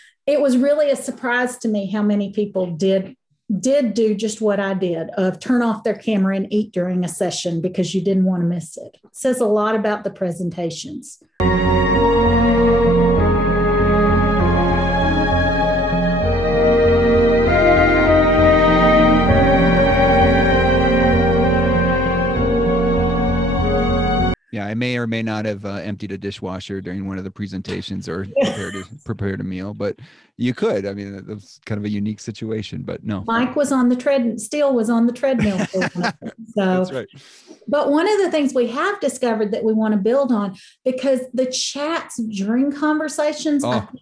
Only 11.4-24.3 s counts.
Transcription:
Already playing: F1 F2 F#3 C#4 F#4 A#4 C#5 F#5 A#5 C#6
11.65 F2
11.95 F2 A#3 C#4 A#4
12.26 F2
12.57 F3
12.87 F3
13.17 F2 G#3 C#4 D#4 G#4 C#5 D#5 G#5
13.48 F3
13.79 F2
14.00 A5
14.09 F2
14.40 F2 F3 F4
14.71 F2
15.01 F2 G#3 D#4
15.31 F2
15.62 F3
15.92 F3
16.23 F1 F2 G3 A#3 D#4 G4 A#4 G5 A#6 B6
16.54 F3
16.85 F2
17.15 F2
17.46 F2 F4 F5
17.76 F2
18.07 F2 D#4 D#5
18.38 F2
18.68 F3
18.99 F3
19.28 F2 A#3 C#4 C#5
19.60 F3
19.91 F2
20.21 F2
20.52 F2 C4 C5
20.82 F2
21.13 F2 A#3 A#4
21.44 F2 C4 C5
21.75 F3
22.06 F3
22.35 F1 F2 A#3 C#4 A#4 F#5
22.66 F3
22.97 F2
23.28 F2
23.58 F2 G#3 G#4
23.89 F2
24.19 F2 F#3 A#3 C#4 F#4

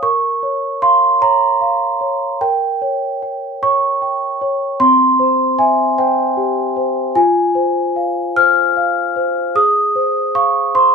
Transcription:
0.03 A#4 C#6
0.43 C#5
0.82 F5 C6
1.22 C#5 A#5
1.61 F5
2.01 C#5
2.41 A#4 G5
2.82 C#5
3.22 G5
3.63 C#5 C#6
4.02 G5
4.42 C#5
4.80 C4 C6
5.19 C5
5.59 E5 G#5
5.98 C5 G5
6.37 G4
6.76 C5
7.15 F4 G#5
7.55 C5
7.96 F5
8.36 C5 F6
8.77 F5
9.16 C5
9.55 G#4 D#6
9.95 C5
10.35 F5 C#6
10.75 C5 C6

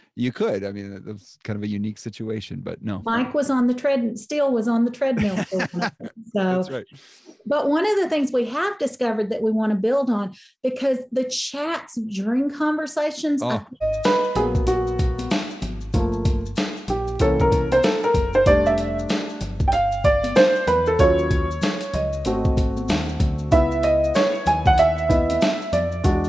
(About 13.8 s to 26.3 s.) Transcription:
Already playing: G#1 D#5
13.93 maracas
14.04 B4, snare, closed hi-hat, maracas
14.24 maracas
14.35 A#1 F#3 A#3 B3 G#4, closed hi-hat, low conga, maracas
14.55 kick, maracas
14.67 F#4, closed hi-hat, maracas
14.87 maracas
14.99 kick, closed hi-hat, maracas
15.19 closed hi-hat, high conga, maracas
15.30 snare, closed hi-hat, maracas
15.51 maracas
15.62 G#1, closed hi-hat, high conga, low conga, maracas
15.81 maracas
15.93 G1 F3 A3 A#3, kick, closed hi-hat, maracas
16.13 maracas
16.25 kick, closed hi-hat, maracas
16.46 maracas
16.56 snare, closed hi-hat, maracas
16.77 maracas
16.88 A#1 G4, closed hi-hat, low conga, maracas
17.08 maracas
17.19 C2 E3 A#3 C#4 A4, kick, closed hi-hat, maracas
17.40 A#4, kick, maracas
17.52 kick, closed hi-hat, maracas
17.72 C5, closed hi-hat, high conga, maracas
17.83 A4, snare, closed hi-hat, maracas
18.03 A#4, maracas
18.14 F#1, kick, closed hi-hat, high conga, low conga, maracas
18.33 C5, maracas
18.46 F1 G3 A3 D4 D5, kick, closed hi-hat, maracas
18.66 E5, maracas
18.78 closed hi-hat, maracas
18.99 maracas
19.09 snare, closed hi-hat, maracas
19.30 maracas
19.41 G1, closed hi-hat, low conga, maracas
19.60 kick, maracas
19.68 G5
19.72 F5, closed hi-hat, maracas
19.92 maracas
20.04 D5, kick, closed hi-hat, maracas
20.24 closed hi-hat, high conga, maracas
20.36 C5, snare, closed hi-hat, maracas
20.56 maracas
20.67 E2 B4, closed hi-hat, high conga, low conga, maracas
20.86 A4, maracas
20.99 D#2 F#3 C#4 F4 C#5, kick, closed hi-hat, maracas
21.18 maracas
21.31 kick, closed hi-hat, maracas
21.51 maracas
21.62 snare, closed hi-hat, low conga, maracas
21.81 closed hi-hat, maracas
21.93 C#2 D#5, closed hi-hat, low conga, maracas
22.13 maracas
22.25 G#1 A3 C4 F#4, closed hi-hat, maracas
22.45 kick, maracas
22.57 kick, closed hi-hat, maracas
22.77 high conga, maracas
22.88 D#2, snare, closed hi-hat, maracas
23.09 maracas
23.20 D2, kick, closed hi-hat, high conga, low conga, maracas
23.39 maracas
23.51 C#2 B3 E4 E5, kick, closed hi-hat, maracas
23.71 maracas
23.83 D#5, closed hi-hat, maracas
24.04 maracas
24.14 C#5, snare, closed hi-hat, maracas
24.35 maracas
24.46 D#2 G#5, closed hi-hat, low conga, maracas
24.66 F#5, kick, maracas
24.78 E5, closed hi-hat, maracas
24.98 maracas
25.09 B3 E4 D#5, kick, closed hi-hat, maracas
25.30 closed hi-hat, high conga, maracas
25.41 snare, closed hi-hat, maracas
25.62 maracas
25.73 F2 D5, closed hi-hat, high conga, low conga, maracas
25.92 maracas
26.04 E2 G#3 D4 F#4, kick, closed hi-hat, maracas
26.24 maracas

